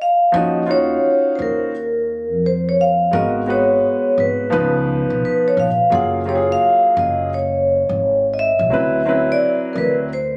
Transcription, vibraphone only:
0.02 0.36 F5 medium
0.36 0.71 D#5 medium
0.71 1.31 C#5 medium
1.35 1.40 C5 medium
1.42 2.48 A#4 medium
2.46 2.68 C5 medium
2.69 2.74 C#5 medium
2.81 3.12 F5 medium
3.15 3.31 D#5 medium
3.50 4.21 C#5 medium
4.20 5.24 B4 medium
5.25 5.47 B4 medium
5.48 5.58 C#5 medium
5.60 5.91 F5 medium
5.95 6.10 F#5 medium
6.29 6.39 C#5 medium
6.52 6.99 F5 loud
6.99 7.34 D#5 medium
7.34 8.36 C#5 medium
8.34 8.37 D#5 medium
8.39 9.33 E5 medium
9.32 9.74 D5 medium
9.73 9.77 A#4 medium
9.78 9.93 B4 medium
10.13 10.37 C5 medium

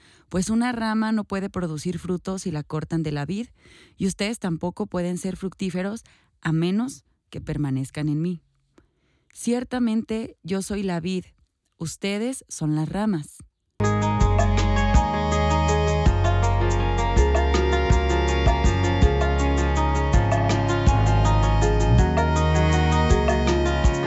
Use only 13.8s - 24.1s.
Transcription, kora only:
13.80 14.19 G#3 medium
13.80 14.01 D#4 medium
13.80 15.20 G#4 medium
13.80 14.43 C#5 medium
14.02 14.94 D#4 medium
14.21 14.38 G#3 medium
14.39 14.56 G#3 medium
14.57 15.12 G#3 medium
14.76 15.91 C#5 loud
14.95 15.50 D#4 medium
15.13 15.67 G#3 medium
15.32 16.68 G#4 medium
15.50 17.12 D#4 medium
15.68 15.86 G#3 medium
15.87 16.11 G#3 medium
16.06 16.60 F3 medium
16.24 17.72 F4 loud
16.42 16.98 A#3 medium
16.61 17.15 F3 medium
16.80 18.28 C#4 medium
16.98 17.91 A#3 medium
17.17 17.34 F3 medium
17.35 17.53 F3 medium
17.54 18.09 F3 medium
17.72 19.20 F4 loud
17.92 18.47 A#3 medium
18.10 18.65 F3 medium
18.29 19.39 C#4 medium
18.48 20.40 A#3 medium
18.66 18.82 F3 medium
18.84 19.01 F3 medium
19.02 19.57 F3 medium
19.21 20.69 F4 loud
19.40 19.95 C#4 medium
19.58 20.12 F3 medium
19.77 21.24 D#4 medium
19.95 20.87 C#4 medium
20.13 20.31 F3 medium
20.32 20.49 F3 medium
20.50 21.05 F3 medium
20.69 22.04 F4 loud
20.88 21.43 C#4 medium
21.06 21.60 F3 medium
21.25 22.35 D#4 medium
21.43 23.17 C#4 medium
21.62 21.79 F3 medium
21.80 22.03 F3 medium
21.98 22.53 F#3 medium
22.17 23.45 A#4 loud
22.36 22.91 D#4 medium
22.55 23.09 F#3 medium
22.73 23.53 F#4 medium
22.92 24.06 D#4 medium
23.10 23.28 F#3 medium
23.29 23.52 F#3 medium
23.47 24.02 F3 medium
23.65 24.06 F4 loud
23.84 24.06 C#4 medium
24.03 24.06 F3 medium

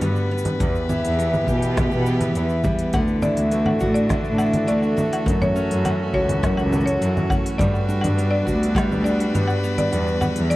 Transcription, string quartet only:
0.00 0.60 D3 medium
0.00 0.60 G3 medium
0.00 0.60 F#4 medium
0.00 3.64 B4 medium
0.59 7.59 E3 medium
0.63 3.86 B3 medium
0.78 2.93 G4 medium
3.09 5.26 D4 medium
3.32 10.55 F#4 medium
3.42 8.52 A4 medium
5.30 7.59 C#4 medium
7.61 10.55 G3 medium
7.61 10.55 D4 medium
7.68 10.55 B4 medium
10.16 10.55 B3 medium
10.31 10.55 E4 medium

